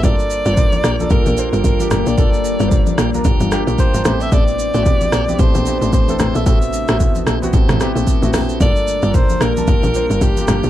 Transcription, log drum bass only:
X:1
M:4/4
L:1/16
Q:"Swing 16ths" 1/4=112
K:Gdor
V:1 name="Log drum bass" clef=bass
G,,,3 G,,,3 B,,,2 G,,, B,,,2 G,,, G,,,2 G,,, B,,, | G,,,3 G,,,3 B,,,2 G,,, G,,,2 B,,, z G,,, A,,,2 | A,,,3 A,,,3 B,,,2 A,,, B,,,2 A,,, A,,,2 A,,, B,,, | A,,,3 A,,,3 B,,,2 A,,, A,,,2 B,,, z A,,, B,,,2 |
G,,,3 G,,,3 B,,,2 G,,, B,,,2 G,,, G,,,2 G,,, B,,, |]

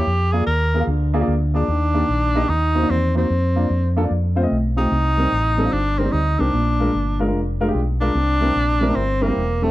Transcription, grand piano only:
X:1
M:4/4
L:1/16
Q:"Swing" 1/4=148
K:Bb
V:1 name="Grand piano"
z2 [B,F_Ad] z3 [B,FAB] [B,FAf] z2 [B,FAd] [B,FAd] z2 [B,FAd] z | z2 [B,EGd] z3 [B,EGe] [B,EG] z2 [B,E_Gc] [B,EGd] z2 [B,EGc] z | z2 [B,DFd] z3 [B,DFA] [B,Dd] z2 [A,CFc] [A,CFe] z2 [A,CFG] z | z2 [G,CEB] z3 [G,CEA] [G,CEF] z2 [G,CEB] [G,CEG] z2 [G,CEB] z |
z2 [_A,DFB] z3 [A,DFB] [A,DFB] z2 [A,DFB] [A,DFG] z2 [A,DFB] z | z2 [G,C=EB] z3 [G,CEB] [G,CEB] z2 [G,CEB] [G,CEc] z2 [G,CEA] z |]
V:2 name="Grand piano" clef=bass
z8 D,6 z2 | E,6 z2 E,6 z2 | z16 | C,6 z8 z2 |
B,,6 z8 z2 | C,6 z8 z2 |]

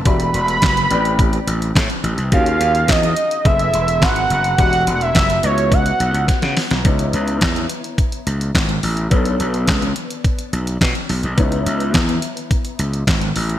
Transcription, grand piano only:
X:1
M:4/4
L:1/8
Q:1/4=106
K:Elyd
V:1 name="Grand piano"
[=A,F=G=d]3 [=CGBd]4- [CGBd] | [CFG^e]4 [B,G=A=e]4 | [=A,F=G=d]3 [B,EF^d]4- [B,EFd] | [K:C#m] [B,DEc]8 |
[B,=DAc]8 | [B,DEc]8 |]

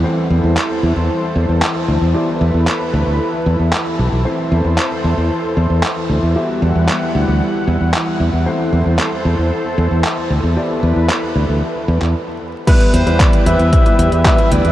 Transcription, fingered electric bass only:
X:1
M:4/4
L:1/16
Q:1/4=114
K:Em
V:1 name="Fingered electric bass" clef=bass
z2 E,, E,, z2 E,, E,, z2 E,, E,, z2 D,, E,, | z2 E,, E,, z2 D,, D,, z2 E,, E,, z2 B,,, B,,, | z2 E,, E,, z2 E,, E,, z2 E,, E,, z2 D,, E,, | z2 E,, E,, z2 D,, D,, z2 E,, E,, z2 E,, E,, |
z2 E,, E,, z2 E,, E,, z2 E,, E,, z2 D,, E,, | z2 E,, E,, z2 D,, D,, z2 E,, E,, z4 | z2 E,, E,, z2 E,, E,, z2 E,, E,, z2 D,, E,, |]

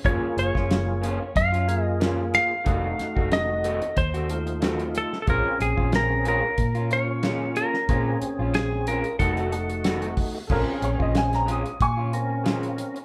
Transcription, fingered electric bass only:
X:1
M:4/4
L:1/16
Q:"Swing 16ths" 1/4=92
K:Bbm
V:1 name="Fingered electric bass" clef=bass
G,,, z G,,, G,,,4- G,,, G,,8 | F,,,2 z F,,,4- F,,, E,,8 | B,,, z B,,, B,,,4- B,,, B,,8 | B,,2 z B,,,4- B,,, F,,,8 |
B,,, z B,,, B,,,4- B,,, B,,8 |]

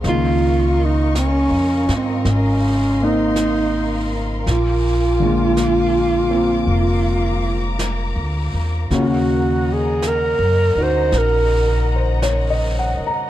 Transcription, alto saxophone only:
X:1
M:4/4
L:1/16
Q:"Swing" 1/4=54
K:Bbm
V:1 name="Alto saxophone"
F2 E2 D2 C2 D2 E4- E z | F12 z4 | G2 A2 B2 c2 B2 z6 |]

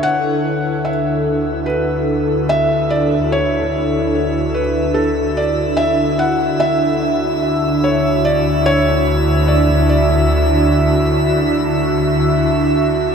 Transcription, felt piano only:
X:1
M:4/4
L:1/8
Q:1/4=73
K:Bm
V:1 name="Felt piano"
f2 e2 B2 e d | c3 B A d e f | e3 c d c2 d | d4 z4 |]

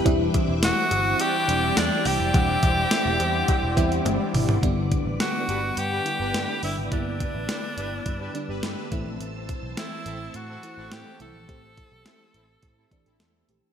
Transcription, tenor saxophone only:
X:1
M:4/4
L:1/8
Q:1/4=105
K:G
V:1 name="Tenor saxophone"
z2 F2 G2 D G- | G6 z2 | z2 F2 G3 E | D6 z2 |
z2 E2 F2 G A- | A6 z2 |]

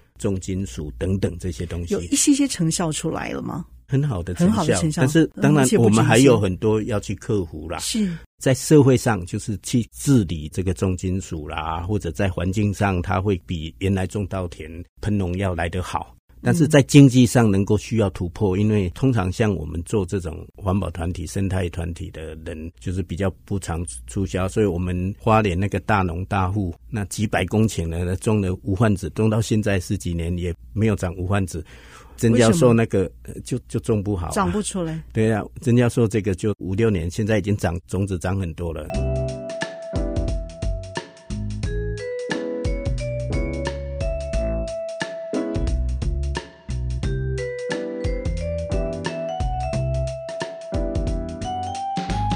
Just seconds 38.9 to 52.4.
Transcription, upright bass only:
X:1
M:4/4
L:1/16
Q:"Swing 16ths" 1/4=89
K:A
V:1 name="Upright bass" clef=bass
=C,,2 z4 z E,,3 F,,2 z2 G,,,2 | A,,,2 z4 z B,,,3 C,,6 | A,,,2 z4 z B,,,3 C,,2 z2 B,,,2 | =C,,2 z4 z E,,3 F,,2 z2 B,,,2 |
=C,,2 z4 z E,,3 F,,2 z2 G,,,2 |]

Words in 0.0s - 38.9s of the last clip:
重金属等等这些东西，有一些些成效出来了吗？很好的成效，但是当然我们还有很多要去克服啦。是在社会上，就是去治理这个重金属啦，或者在环境上，它会比原来种稻田喷农药来得好。但是在经济上能够需要突破，因为通常像我们做这种环保团体、生态团体的人，就是比较不常促销，所以我们花莲那个大农大户，那几百公顷呢，种了无患子，种到现在十几年也没有长无患子。曾教授那个就就种不好，长不出来。对啊，曾教授这个就五六年，现在已经长种子长很多了。